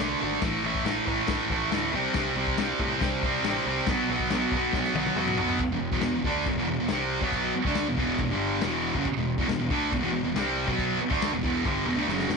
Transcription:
Already playing: D3
0.00 C2 A3 D4
0.20 G#1 D3 A3 D4
0.42 A1 A2 E3 A3, kick, snare, crash
0.62 A1 A2 E3
0.66 A3
0.75 kick
0.84 A1 A2 E3 A3, snare, crash
1.06 A1 A2 E3 A3, kick
1.27 A1 A2 E3 A3, kick, snare, crash
1.50 A1 A2 E3 A3, kick
1.70 D2 A2 E3, snare, crash
1.74 A3
1.93 C2 C3 G3 C4
2.13 C2 C3 G3 C4, kick, snare, crash
2.35 C2 C3 G3 C4
2.47 kick
2.58 C2 C3 G3 C4, snare, crash
2.79 A2 C3 G3 C4, kick
3.00 C2 C3 G3 C4, kick, snare, crash
3.22 C2 C3 G3 C4, kick
3.43 A1 C3 G3, snare, crash
3.47 C4
3.66 C2 C3 G3 C4
3.87 B1 B2 F#3 B3, kick, snare, crash
4.09 B1 B2 F#3 B3
4.20 kick
4.30 B1 B2 F#3 B3, snare, crash
4.51 B1 B2 F#3, kick
4.56 B3
4.73 B1 B2 F#3, kick, snare
4.77 B3
4.84 snare
4.94 B1 B2 F#3 B3, high tom
5.06 high tom
5.15 E2 B2 F#3 B3, mid tom
5.28 mid tom
5.36 B1 B2 F#3 B3, floor tom
5.49 floor tom
5.59 kick, crash
5.68 E1
5.72 E2 B2
5.92 E1 E2 B2, kick
6.01 E1 E2 B2, snare, crash
6.12 E1 E2 B2
6.24 D2 D3 A3 D4, kick
6.46 E1 E2 B2, kick, crash
6.57 E1 E2 B2
6.69 E1 E2 B2
6.80 E1 E2 B2
6.89 C2 C3 G3 C4, snare, crash
7.21 B1 B2 F#3 B3, kick
7.32 kick, crash
7.55 muted distorted electric guitar stroke, muted picked electric bass stroke
7.65 D2 D3 A3 D4, kick
7.75 snare, crash
7.88 E1 E2 B2
7.97 E1 E2 B2 E3, kick
8.18 E1 E2 B2, kick, crash
8.30 G1 G2 D3 G3
8.62 E1 E2 B2, snare, crash
8.66 E3
8.95 F#1 F#2 C#3, kick
9.05 kick, crash
9.17 E1 E2 B2
9.37 E1 E2 B2, kick
9.48 E1 E2 B2, snare, crash
9.59 E1 E2 B2
9.70 D2 D3 A3 D4, kick
9.91 E1 E2 B2, kick, crash
10.00 E1 E2 B2
10.12 E1 E2 B2
10.23 E1 E2 B2
10.35 C2 C3 G3 C4, snare, crash
10.67 B1 B2 F#3 B3, kick
10.79 kick, crash
11.00 muted distorted electric guitar stroke, muted picked electric bass stroke
11.10 D2 D3 A3 D4, kick
11.22 snare, crash
11.32 E1 E2 B2
11.43 E1 E2 B2 E3, kick
11.65 G1 G2 D3 G3, kick, crash
11.85 E1 E2 B2
11.95 D2 D3 A3
12.07 F#1 F#2 C#3 F#3, snare
12.19 snare
12.28 E1 E2 B2, snare

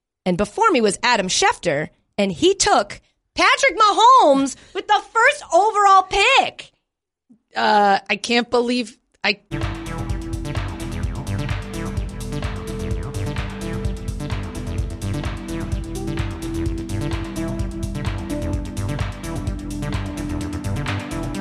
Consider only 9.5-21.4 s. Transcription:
Already playing: G3 B3 E4
9.51 D3, closed hi-hat, cabasa
9.62 G2, kick, clap, closed hi-hat, cabasa
9.74 clap, closed hi-hat
9.86 E1 E3, open hi-hat, cabasa
9.98 E1, closed hi-hat, cabasa
10.09 G3, kick, closed hi-hat, cabasa
10.22 E1, closed hi-hat
10.33 E1, kick, open hi-hat, cabasa
10.45 D3, closed hi-hat, cabasa
10.56 G2, kick, clap, closed hi-hat, cabasa
10.68 D2, closed hi-hat
10.80 E1 E3, open hi-hat, cabasa
10.92 E2, closed hi-hat, cabasa
11.03 E2 A4, kick, closed hi-hat, cabasa
11.15 E3, closed hi-hat
11.27 E1 G2, open hi-hat, cabasa
11.38 D3, closed hi-hat, cabasa
11.50 G2, kick, clap, closed hi-hat, cabasa
11.62 closed hi-hat
11.73 E1 E3, open hi-hat, cabasa
11.85 E1, closed hi-hat, cabasa
11.97 G3, kick, closed hi-hat, cabasa
12.09 E1, closed hi-hat
12.20 E1, open hi-hat, cabasa
12.32 D3, closed hi-hat, cabasa
12.44 G2, kick, clap, closed hi-hat, cabasa
12.56 D2, closed hi-hat
12.67 E1 E3, open hi-hat, cabasa
12.79 E2, closed hi-hat, cabasa
12.91 E2, kick, closed hi-hat, cabasa
13.03 E3, closed hi-hat
13.14 E1 G2, open hi-hat, cabasa
13.26 D3, closed hi-hat, cabasa
13.37 G2, kick, clap, closed hi-hat, cabasa
13.49 clap, closed hi-hat
13.61 E1 E3, open hi-hat, cabasa
13.73 E1, closed hi-hat, cabasa
13.84 G3, kick, closed hi-hat, cabasa
13.97 E1, closed hi-hat
14.08 E1, kick, open hi-hat, cabasa
14.20 D3, closed hi-hat, cabasa
14.31 G2, kick, clap, closed hi-hat, cabasa
14.43 D2, closed hi-hat
14.55 E1 E3, open hi-hat, cabasa
14.67 E2, closed hi-hat, cabasa
14.78 E2 E4, kick, closed hi-hat, cabasa
14.90 E2, closed hi-hat
15.02 E1 G2, open hi-hat, cabasa
15.14 D3, closed hi-hat, cabasa
15.25 G2, kick, clap, closed hi-hat, cabasa
15.37 closed hi-hat
15.48 E1 E3, open hi-hat, cabasa
15.60 E1, closed hi-hat, cabasa
15.72 G3, kick, closed hi-hat, cabasa
15.84 E1, closed hi-hat
15.95 E1 G4, open hi-hat, cabasa
16.07 D3, closed hi-hat, cabasa
16.18 G2, kick, clap, closed hi-hat, cabasa
16.31 D2, closed hi-hat
16.42 E1 E3, open hi-hat, cabasa
16.54 E2, closed hi-hat, cabasa
16.66 E2, kick, closed hi-hat, cabasa
16.78 E2, closed hi-hat
16.89 E1 G2, open hi-hat, cabasa
17.01 D3, closed hi-hat, cabasa
17.12 G2, kick, clap, closed hi-hat, cabasa
17.24 clap, closed hi-hat
17.36 E1 E3 E4, open hi-hat, cabasa
17.48 E1, closed hi-hat, cabasa
17.59 G3, kick, closed hi-hat, cabasa
17.71 E1, closed hi-hat
17.83 E1, kick, open hi-hat, cabasa
17.95 D3, closed hi-hat, cabasa
18.06 G2, kick, clap, closed hi-hat, cabasa
18.18 D2, closed hi-hat
18.30 E1 E3 D4, open hi-hat, cabasa
18.42 E2 D4, closed hi-hat, cabasa
18.53 D4, kick, closed hi-hat, cabasa
18.65 E2, closed hi-hat
18.76 E1 G2, open hi-hat, cabasa
18.88 D3, closed hi-hat, cabasa
19.00 G2, kick, clap, closed hi-hat, cabasa
19.12 closed hi-hat
19.23 E1 E3, open hi-hat, cabasa
19.35 E1, closed hi-hat, cabasa
19.47 G3, kick, closed hi-hat, cabasa
19.59 E1, closed hi-hat
19.70 E1, open hi-hat, cabasa
19.82 D3, closed hi-hat, cabasa
19.94 G2, kick, clap, closed hi-hat, cabasa
20.06 D2, closed hi-hat
20.17 E1 E3, open hi-hat, cabasa
20.29 E2, closed hi-hat, cabasa
20.41 E2, closed hi-hat, cabasa
20.52 E2, closed hi-hat
20.64 E1 G2, open hi-hat, cabasa
20.76 D3, closed hi-hat, cabasa
20.87 G2, clap, closed hi-hat, cabasa
20.99 clap, closed hi-hat
21.11 E1 E3, open hi-hat, cabasa
21.23 E1, closed hi-hat, cabasa
21.35 G3, closed hi-hat, cabasa

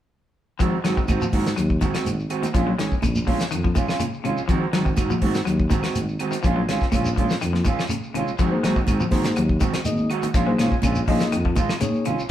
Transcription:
0.59 G#1 D#3 F3 G#3 C4 F#4, kick, closed hi-hat, shekere
0.84 G#1 D#3 F#3 G#3 C4 F#4, snare, closed hi-hat, claves
0.97 D#3, kick, shekere
1.08 G#2 D#3 C4 F#4, muted clean electric guitar stroke, kick, closed hi-hat, high conga, claves, shekere
1.22 F3, high conga, shekere
1.32 G#2 D#3 G#3 C4 F#4, kick, open hi-hat, high conga
1.46 snare, closed hi-hat, shekere
1.56 D#2 F#3, closed hi-hat, claves, shekere
1.70 kick
1.81 D#3 G#3 C4 F#4, kick, closed hi-hat, high conga, shekere
1.94 G#1 G#3 C4 F#4, snare, closed hi-hat, claves, shekere
2.05 G#1, closed hi-hat, high conga, shekere
2.20 shekere
2.30 D#3 G#3 C4 F#4, closed hi-hat, claves, shekere
2.42 D#3, closed hi-hat, high conga, shekere
2.54 A#1 F3 G#3 C#4 F4, kick, closed hi-hat, shekere
2.67 F#3
2.78 G#1 D#3 G#3 C#4, snare, closed hi-hat, claves
2.92 A#1, kick, shekere
3.02 A#1 C#3, kick, closed hi-hat, high conga, claves, shekere
3.16 high conga, shekere
3.27 A#1 F3 G#3 C#4 F4, kick, open hi-hat, high conga
3.40 A#1, snare, closed hi-hat, shekere
3.51 F2 D#3, closed hi-hat, claves, shekere
3.64 F3, kick, high conga
3.75 D#3 G#3 C#4 F4, kick, closed hi-hat, high conga, shekere
3.88 C#4 F4, snare, claves, shekere
3.99 C#3, closed hi-hat, high conga, shekere
4.13 shekere
4.24 G#1 C3 G#3 C#4 F4, closed hi-hat, claves, shekere
4.37 A#1, shekere
4.48 G#1 D#3 F3 G#3 C4 F#4, kick, closed hi-hat, shekere
4.72 G#1 D#3 F#3 C4 F#4, snare, closed hi-hat, claves
4.85 D#3, kick, shekere
4.97 G#2 D#3 G#3 F#4, muted clean electric guitar stroke, kick, closed hi-hat, high conga, claves, shekere
5.10 F3, high conga, shekere
5.21 G#2 D#3 C4 F#4, kick, open hi-hat, high conga
5.35 snare, closed hi-hat, shekere
5.45 D#2 F#3, closed hi-hat, claves, shekere
5.60 kick
5.70 D#3 G#3 C4 F#4, kick, closed hi-hat, high conga, shekere
5.83 G#1 G#3 C4 F#4, snare, closed hi-hat, claves, shekere
5.95 G#1, closed hi-hat, high conga, shekere
6.08 shekere
6.19 D#3 G#3 C4 F#4, closed hi-hat, claves, shekere
6.31 D#3, closed hi-hat, shekere
6.43 A#1 F3 G#3 C#4 F4, kick, closed hi-hat, shekere
6.56 F#3
6.68 G#1 G#3 C#4 F4, snare, closed hi-hat, claves
6.80 A#1, kick, snare, shekere
6.92 A#1 C#3 G#3 C#4 F4, kick, closed hi-hat, high conga, claves, shekere
7.05 shekere
7.16 A#1 F3 G#3 C#4 F4, kick, closed hi-hat, high conga
7.30 A#1, snare, closed hi-hat, shekere
7.41 F2 D#3, closed hi-hat, claves, shekere
7.53 F3, snare, high conga
7.64 D#3 G#3 C#4 F4, kick, closed hi-hat, high conga, shekere
7.78 snare, claves, shekere
7.89 C#3, closed hi-hat, high conga, shekere
8.03 shekere
8.14 G#1 C3 G#3 C#4 F4, closed hi-hat, claves, shekere
8.27 A#1, shekere
8.39 G#1 D#3 F3 G#3 C4 F#4, kick, closed hi-hat, shekere
8.52 A#3 D#4 G#4 C5
8.63 G#1 D#3 F#3 G#3 C4 F#4, snare, closed hi-hat, claves
8.76 D#3, kick, shekere
8.87 G#2 D#3 G#3 C4 F#4, kick, closed hi-hat, high conga, claves, shekere
8.99 F3, high conga, shekere
9.11 G#2 D#3 G#3 A#3 C4 D#4 F#4 G#4 C5, kick, snare, open hi-hat, high conga
9.24 snare, closed hi-hat, shekere
9.36 D#2 F#3, closed hi-hat, claves, shekere
9.49 kick
9.60 D#3 G#3 C4 F#4, kick, closed hi-hat, high conga, shekere
9.73 G#1, snare, closed hi-hat, claves, shekere
9.85 G#1 A#3 D#4 G#4 D#5, closed hi-hat, high conga, shekere
9.97 high conga, shekere
10.10 D#3 G#3 F#4, closed hi-hat, claves, shekere
10.22 D#3, closed hi-hat, high conga, shekere
10.34 A#1 F3 G#3 C#4 F4, kick, snare, closed hi-hat, shekere
10.46 F#3 A#3 D#4 G#4 C5
10.58 G#1 A#2 G#3 C#4 F4, snare, closed hi-hat, claves
10.72 A#1, kick, shekere
10.82 A#1 C#3 G#3 C#4 F4, kick, closed hi-hat, high conga, claves, shekere
10.95 shekere
11.07 A#1 F3 G#3 A#3 C#4 D#4 F4 G#4 D#5, kick, open hi-hat, high conga
11.20 A#1, snare, closed hi-hat, shekere
11.32 F2 D#3, closed hi-hat, claves, shekere
11.45 F3, kick
11.56 D#3 G#3 F4, muted clean electric guitar stroke, kick, closed hi-hat, high conga, shekere
11.69 snare, claves, shekere
11.81 C#3 A#3 D#4 G#4 C#5, closed hi-hat, high conga, shekere
11.95 shekere
12.05 G#1 C3 C#4 F4, closed hi-hat, claves, shekere
12.19 A#1, shekere

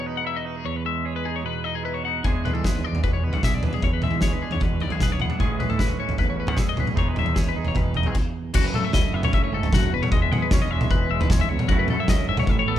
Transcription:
Already playing: E2 B2 G#3 G#4
0.06 D#4 B4
0.17 F#5
0.25 E4 E5
0.35 F#4 D#5
0.45 D#4 B4
0.56 G#4
0.65 E2 C#5
0.76 B4
0.85 G#3 E5
1.05 G#4 C#5
1.16 B4
1.25 D#4 G#4
1.36 C#5
1.44 B2 B4
1.64 D#4 D#5
1.75 G#4
1.84 E4 B4
1.94 F#4 C#5
2.05 D#4 F#5
2.24 E2 E3 G#3 D4 G#4, kick, floor tom
2.44 G#3 B4, floor tom, mid tom
2.53 E3 A4, floor tom
2.64 G#4 B4, kick, snare
2.75 floor tom
2.84 D4 D5
2.92 E2, floor tom
3.03 E2 B2 B4, kick, floor tom
3.13 C#5
3.24 B3 B4
3.33 B1 D4 F#5, floor tom
3.43 B1 G#4 E5, kick, snare, mid tom
3.54 D5
3.63 E2 D4 B4, floor tom, mid tom
3.73 G#4, mid tom
3.82 E2 C#5, kick, floor tom
3.94 B4
4.02 G#3 E5, floor tom, mid tom
4.11 E3, floor tom
4.21 G#4 C#5, kick, snare
4.31 B4, floor tom
4.42 D4 G#4
4.51 E2 C#5, floor tom
4.60 E2 B2 B4, kick, floor tom
4.80 B3 D5, floor tom
4.90 B1 D4 G#4, floor tom
5.00 B1 G#4 B4, kick, snare, mid tom
5.10 C#5, floor tom
5.19 E2 B3 F#5, floor tom, mid tom
5.30 D4, mid tom
5.39 A1 A2 E3 G#3 C#4 G#4, kick, floor tom
5.58 G#3 B4, floor tom, mid tom
5.69 A2 A4, floor tom
5.77 E4 B4, kick, snare
5.88 F#4, floor tom
5.99 C#4 C#5
6.08 A1, floor tom
6.18 A1 E2 B4, kick, floor tom
6.30 C#5
6.37 C#4 B4
6.47 E2 F#5, floor tom
6.56 E2 G#4 E5, kick, snare, mid tom
6.69 D#5
6.76 F#1 C#4 B4, floor tom, mid tom
6.87 G#4, mid tom
6.94 E1 E2 E3 G#3 D#4 G#4, kick, floor tom
6.99 C#5
7.09 B4
7.15 G#3 E5, floor tom, mid tom
7.26 E2, floor tom
7.34 G#4 C#5, kick, snare
7.45 B4, floor tom
7.56 D#4 G#4
7.65 E1 C#5, floor tom
7.75 E1 B2 B4, kick, floor tom
7.94 D#4 D#5, floor tom
8.03 B1 G#4, floor tom
8.15 kick, crash
8.54 F#1 F#2 F#4, kick, floor tom, crash
8.64 B4
8.74 F#2 A3 A4, mid tom
8.85 E5
8.93 C#2 E4 D#5, kick, snare, floor tom
9.12 F#1 B3 E5
9.23 C#4 C#5, floor tom, mid tom
9.33 F#1 A3 E5, kick
9.44 C#5
9.52 F#1 G#2 A4
9.63 floor tom
9.72 F#1 F#2 F#4, kick, snare, mid tom
9.83 floor tom
9.91 E1 E2 B4
10.02 C#5, mid tom
10.11 E1 G#3 D#5, kick, floor tom
10.22 E5
10.30 E2 G#4 F#5, mid tom
10.42 B4
10.51 B1 C#4 C#5, kick, snare, floor tom
10.62 D#5
10.69 E1 G#3 E5
10.81 floor tom, mid tom
10.90 E1 E3 B4, kick
11.10 E1 G#3 E5
11.21 B4, floor tom
11.30 E1 E3 C#5, kick, snare, mid tom
11.40 E5, floor tom
11.49 C#2 E2 C#5
11.59 mid tom
11.68 F#1 F#2 F#3 A3 C#4 F#4, kick, floor tom
11.72 E4
11.79 B4
11.88 F#2 A3 A4, mid tom
12.00 E5
12.08 C#2 F#2 D#5, kick, snare, floor tom
12.27 F#1 G#2 E5
12.37 C#5, floor tom, mid tom
12.47 A1 A2 E5, kick
12.59 C#5
12.66 A1 B3 A4

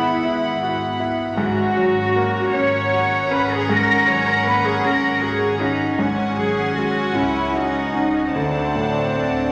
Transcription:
Already playing: G#1 G#2 G#3 B3 E4 F#5 B5
0.25 E4
0.63 F#4
1.00 E4
1.37 G#1 G#2 C#4 F#4 F#5 A#5
1.76 F#3
2.16 A#3
2.54 C#4 C#5
2.93 F#4
3.31 C#4 B4
3.52 G#4
3.69 G#2 A#4
4.07 F#3 C#5
4.28 A#4
4.47 A#3 B4
4.66 G#4
4.84 C#4 A#4
5.22 F#4 G#4
5.60 C#4 D#4
5.99 G#1 G#2 C#4 F#5 G#5
6.38 F#3 G#4
6.77 G#3 F#4
7.16 C#2 C#4 E4
7.56 D#4 F#4
7.95 C#4
8.34 D2 C4 D4 F#5 A5
8.75 A2
9.17 A3

